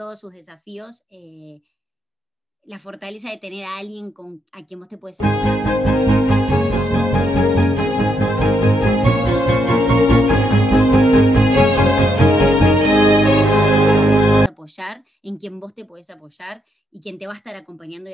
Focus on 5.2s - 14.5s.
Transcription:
5.20 G#1 G#2 D#3 C4 D#4 G#4 C5 G#5
5.43 G#1 G#2 D#4 C5 G#5
5.64 G#1 G#2 D#4 C5 G#5
5.85 G#1 G#2 D#4 A#4 C5 G#5
6.07 G#1 G#2 D#4 C5 G#5
6.28 G#1 G#2 D#4 G#4 C5 G#5
6.49 F#1 F#2 C#3 G#3 A#3 G#4 C#5 G#5
6.70 F#1 F#2 A#3 G#4 C5 G#5
6.91 F#1 F#2 A#3 G#4 G#5
7.13 F#1 F#2 A#3 C#4 G#4 A#4 G#5
7.35 F#1 F#2 A#3 G#4 G#5
7.55 F#1 F#2 A#3 G#4 G#5
7.77 G#1 G#2 D#3 C4 G#4 G#5
7.98 G#1 G#2 C4 G#4 G#5
8.19 G#1 G#2 C4 G#4 C5 G#5
8.39 G#1 G#2 C4 G#4 A#4 G#5
8.61 G#1 G#2 C4 G#4 G#5
8.82 G#1 G#2 C4 G#4 G#5
9.04 A#1 A#2 F3 A#3 C#4 F4 C#5 C#6
9.25 A#1 A#2 A#3 F4 C5 C#6
9.46 A#1 A#2 A#3 F4 C#6
9.67 A#1 A#2 A#3 C#4 F4 A#4 C#6
9.87 A#1 A#2 A#3 F4 C#6
10.09 A#1 A#2 A#3 F4 C#6
10.29 G#1 G#2 D#3 C4 G#4 G#5
10.51 G#1 G#2 C4 G#4 G#5
10.72 G#1 G#2 C4 G#4 C5 G#5
10.92 G#1 G#2 C4 G#4 A#4 G#5
11.13 G#1 G#2 C4 G#4 G#5
11.34 G#1 G#2 C4 G#4 G#5
11.55 F#1 F#2 C#3 G#3 C#4 G#4 C#5 G#5
11.76 F#1 F#2 C#4 G#4 C5 G#5
11.96 F#1 F#2 C#4 G#4 G#5
12.17 F#1 F#2 C#4 D#4 G#4 A#4 G#5
12.40 F#1 F#2 C#4 G#4 G#5
12.60 F#1 F#2 C#4 D#4 G#4 G#5
12.81 G#1 G#2 C3 G#3 C4 G#4 D#5 G#5
13.25 C#5
13.45 C4 D#4 G#4 C5 G#5
13.88 A#4
14.08 C4 G#4 C5 G#5

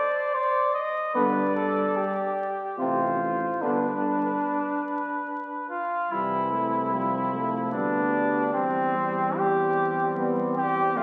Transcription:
Already playing: C5 D5
0.34 C5 D5
0.74 D#5
1.15 G2 D3 B3 B4 D5
1.56 A4
1.97 G4
2.78 A1 C3 C4 F4 C5
3.61 G1 D3 B3 D4 B4
5.69 F4
6.11 C2 E3 G3 C4 E4
6.53 A3
6.93 F3 G3
7.33 A3
7.73 D2 G3 B3 D4
8.53 E2 G3 C4
8.96 G3
9.37 G3 C4 G4
10.17 B3
10.57 C4 G4
10.96 F2 A3 C4 F4

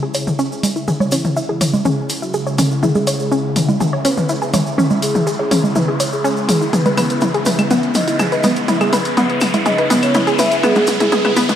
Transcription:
Already playing: C#3 G#3 E4, riser
0.03 G#4
0.14 G#4 C#5, open hi-hat, shaker
0.27 mid tom, shaker
0.39 C#4, shaker
0.51 G#4, shaker
0.63 open hi-hat, low conga, shaker
0.76 E4, shaker
0.88 G#4, mid tom, shaker
1.00 C#5, low conga, shaker
1.11 C#4 E4, open hi-hat, shaker
1.25 mid tom, shaker
1.37 E4, shaker
1.49 E4 G#4
1.61 C#5, open hi-hat, mid tom, shaker
1.73 low conga, shaker
1.85 C#4 G#4, mid tom, shaker
2.10 open hi-hat, shaker
2.22 E4 F#4, shaker
2.34 G#4, shaker
2.47 C#5, shaker
2.58 C#4 A4, open hi-hat, mid tom, shaker
2.71 shaker
2.83 E4 G#4, mid tom, shaker
2.95 G#4, low conga, shaker
3.07 C#5, open hi-hat, shaker
3.20 G#4, shaker
3.32 C#4, shaker
3.56 open hi-hat, mid tom, shaker
3.69 E4, low conga, shaker
3.80 G#4, mid tom, shaker
3.93 C#5
4.05 C#4 B4, open hi-hat, shaker
4.17 mid tom, shaker
4.29 E4, shaker
4.42 G#4 B4, shaker
4.53 C#5, open hi-hat, mid tom, low conga, shaker
4.66 shaker
4.78 C#4, mid tom, shaker
4.90 low conga, shaker
5.02 G#4, open hi-hat, shaker
5.15 E4, mid tom, shaker
5.27 G#4, shaker
5.39 G#4 C#5
5.51 C#4, open hi-hat, mid tom, shaker
5.64 low conga, shaker
5.75 E4 B4, mid tom, shaker
5.88 G#4
6.00 C#5, open hi-hat, shaker
6.12 G#4, shaker
6.24 C#4, shaker
6.37 shaker
6.49 G#4, open hi-hat, mid tom, shaker
6.61 E4, shaker
6.73 C#3 B3 G#4 B4, closed hi-hat, mid tom, shaker
6.86 B4, closed hi-hat, low conga, shaker
6.97 B3, open hi-hat, mid tom, claves, shaker
7.10 B4, closed hi-hat, shaker
7.21 E4, closed hi-hat, mid tom, shaker
7.34 G#4, closed hi-hat
7.46 B4, open hi-hat, mid tom, shaker
7.59 closed hi-hat, low conga, claves, shaker
7.71 B3, closed hi-hat, mid tom, shaker
7.83 closed hi-hat
7.94 D#5, open hi-hat, mid tom, shaker
8.08 E4, closed hi-hat, shaker
8.19 G#4, closed hi-hat, mid tom, claves, shaker
8.32 B4 D#5, closed hi-hat, shaker
8.44 B3, open hi-hat, mid tom, low conga, shaker
8.56 closed hi-hat, shaker
8.68 E4, closed hi-hat, mid tom, shaker
8.81 G#4, closed hi-hat, low conga, claves, shaker
8.93 B4, open hi-hat, mid tom, shaker
9.05 closed hi-hat, shaker
9.17 B3, closed hi-hat, mid tom, shaker
9.30 B4, closed hi-hat
9.41 open hi-hat, mid tom, claves, shaker
9.54 E4, closed hi-hat, low conga, shaker
9.66 G#4 D#5, closed hi-hat, mid tom, shaker
9.78 B4, closed hi-hat
9.90 B3, open hi-hat, mid tom, shaker
10.03 C#5, closed hi-hat, claves, shaker
10.14 E4, closed hi-hat, mid tom, shaker
10.27 G#4, closed hi-hat, shaker
10.39 B4 E5, open hi-hat, mid tom, shaker
10.52 closed hi-hat, shaker
10.63 B3 G#4, closed hi-hat, mid tom, claves, shaker
10.75 closed hi-hat, mid tom, low conga, shaker
10.87 open hi-hat, mid tom, shaker
11.00 E4 G#4, closed hi-hat, mid tom, shaker
11.12 G#4, closed hi-hat, mid tom, shaker
11.25 B4, closed hi-hat, mid tom, claves
11.36 B3, open hi-hat, mid tom, shaker
11.49 closed hi-hat, mid tom, low conga, shaker

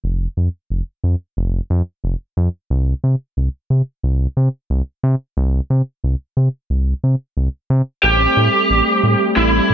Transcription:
0.04 F1
0.37 F2
0.70 F1
1.04 F2
1.37 F1
1.70 F2
2.04 F1
2.37 F2
2.70 C2
3.04 C3
3.37 C2
3.70 C3
4.03 C2
4.37 C3
4.70 C2
5.03 C3
5.37 C2
5.70 C3
6.04 C2
6.37 C3
6.70 C2
7.04 C3
7.37 C2
7.70 C3
8.03 A1 G3 A3 C4 G4
8.37 A2
8.70 A1
9.03 A2
9.37 A1 E4
9.70 A2

